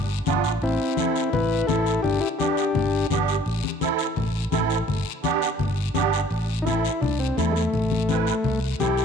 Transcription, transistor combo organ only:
0.63 1.30 C4 medium
0.63 1.33 E4 medium
1.33 1.67 E4 medium
1.33 1.66 B4 loud
1.67 2.02 E4 medium
1.67 2.01 A4 loud
2.02 2.21 D4 medium
2.02 2.19 G4 loud
2.20 2.29 E4 medium
2.20 2.28 G4 medium
2.39 3.07 D4 medium
2.39 3.06 G4 medium
6.62 6.65 D#4 medium
6.66 7.01 E4 loud
7.01 7.19 D4 medium
7.19 7.37 C4 medium
7.37 7.55 A3 medium
7.51 7.54 G#3 medium
7.56 8.59 A3 medium
8.80 9.05 G4 loud

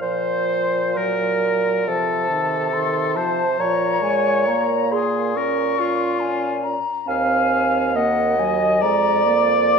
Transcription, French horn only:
0.02 0.97 F3 soft
0.95 1.89 F#3 soft
1.87 2.30 F3 soft
2.31 2.73 D#3 soft
2.73 3.18 D#3 medium
3.16 3.46 F3 soft
3.59 4.01 F3 soft
4.02 4.49 G#3 medium
4.47 5.36 A#3 soft
5.37 6.20 C#4 soft
6.21 6.79 C#4 soft
7.07 7.96 C4 medium
7.95 8.38 A#3 medium
8.38 8.84 F#3 medium
8.83 9.28 G#3 medium
9.26 9.79 A#3 medium

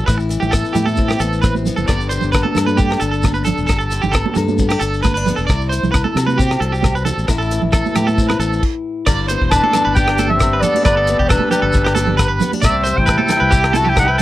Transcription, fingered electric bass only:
0.08 0.37 A1 medium
0.43 0.62 A1 medium
0.75 1.14 A2 medium
1.20 1.69 A1 medium
1.78 1.87 F#1 medium
1.89 2.18 G1 medium
2.23 2.42 G1 medium
2.56 2.95 G2 medium
3.02 3.51 G1 medium
3.59 3.68 E1 medium
3.70 3.99 G1 medium
4.04 4.23 G1 medium
4.36 4.75 G2 medium
4.81 5.30 G1 medium
5.38 5.48 E1 medium
5.49 5.79 C2 medium
5.83 6.03 C2 medium
6.16 6.55 C3 medium
6.61 7.10 C2 medium
7.18 7.27 A1 medium
7.29 7.58 A1 medium
7.63 7.82 A1 medium
7.96 8.34 A2 medium
8.39 8.59 A1 loud
9.07 9.36 G1 medium
9.42 9.61 E1 medium
9.87 10.63 G1 medium
10.86 11.15 G1 medium
11.19 11.38 E1 medium
11.63 12.40 G1 medium
12.64 12.93 C2 loud
12.98 13.17 A1 loud
13.41 14.18 C2 medium

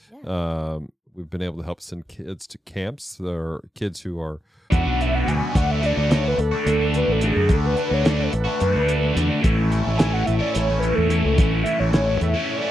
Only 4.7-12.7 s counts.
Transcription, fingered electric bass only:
4.72 4.84 E2 medium
4.86 5.22 B1 medium
5.27 5.40 D2 medium
5.56 5.92 D2 medium
5.97 6.33 D2 medium
6.38 6.51 D2 medium
6.66 7.02 D2 medium
7.08 7.32 A1 medium
7.36 7.48 F#2 medium
7.50 7.74 D2 medium
7.91 8.27 D2 medium
8.33 8.45 A1 medium
8.61 8.73 F#2 medium
8.75 9.11 D2 medium
9.16 9.29 E2 loud
9.45 9.80 A1 loud
9.87 10.23 A1 medium
10.28 10.40 A1 medium
10.56 10.92 A1 medium
10.98 11.21 E2 medium
11.25 11.37 C#2 medium
11.39 11.63 A1 loud
11.80 12.16 A1 medium
12.21 12.33 E2 medium

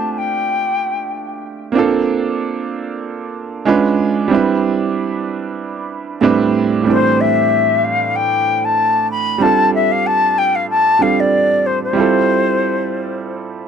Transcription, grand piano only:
0.00 1.69 A3 medium
0.00 1.70 C4 medium
0.00 1.71 D4 medium
0.00 1.72 F4 medium
0.00 1.73 G4 medium
1.72 3.61 A#3 medium
1.72 3.62 C4 medium
1.72 3.63 D4 medium
1.77 3.63 F4 medium
1.77 3.64 A4 medium
3.65 4.30 G#3 medium
3.65 4.30 C#4 medium
3.65 4.30 D4 medium
3.65 4.31 F4 medium
3.65 4.31 B4 medium
4.28 6.17 G3 medium
4.28 6.17 C4 medium
4.28 6.18 D4 medium
4.33 6.19 E4 medium
4.33 6.20 B4 medium
6.21 6.81 A2 medium
6.21 6.83 G3 medium
6.21 6.84 C4 medium
6.21 6.85 D4 medium
6.21 6.86 E4 medium
6.21 6.87 B4 medium
6.83 9.35 A2 medium
6.83 9.36 G3 medium
6.83 9.37 C4 soft
6.87 9.38 E3 medium
6.87 9.37 D4 medium
6.87 6.95 A4 soft
6.96 9.42 C5 medium
9.38 10.96 G3 medium
9.38 10.97 C4 medium
9.38 10.97 D4 medium
9.43 10.98 F4 medium
9.43 10.99 A4 medium
10.99 11.92 G3 soft
10.99 11.93 C4 soft
10.99 11.96 D4 soft
10.99 11.97 F4 soft
10.99 11.97 A4 soft
11.93 13.68 G3 medium
11.93 13.68 C4 medium
11.93 13.68 E4 medium
11.98 13.68 F4 medium
11.98 13.68 A4 medium

